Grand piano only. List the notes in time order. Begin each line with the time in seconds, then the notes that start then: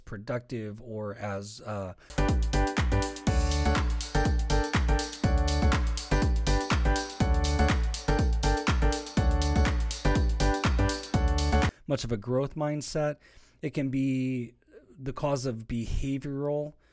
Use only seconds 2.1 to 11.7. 2.18 D4 G4 B4 G5
2.53 D4 G4 B4 G5
2.92 D4 G4 B4 G5
3.27 D4 A4 C#5 F#5
3.65 D4 A4 C#5 F#5
4.15 D4 A4 A#4 G5
4.50 D4 A4 A#4 G5
4.88 D4 A4 A#4 G5
5.24 D4 A4 C#5 F#5
5.62 D4 A4 C#5 F#5
6.11 D4 G4 B4 G5
6.47 D4 G4 B4 G5
6.85 D4 G4 B4 G5
7.20 D4 A4 C#5 F#5
7.59 D4 A4 C#5 F#5
8.08 D4 A4 A#4 G5
8.43 D4 A4 A#4 G5
8.82 D4 A4 A#4 G5
9.17 D4 A4 C#5 F#5
9.56 D4 A4 C#5 F#5
10.05 D4 G4 B4 G5
10.40 D4 G4 B4 G5
10.79 D4 G4 B4 G5
11.14 D4 A4 C#5 F#5
11.52 D4 A4 C#5 F#5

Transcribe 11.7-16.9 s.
much of a growth mindset. It can be the cause of behavioral,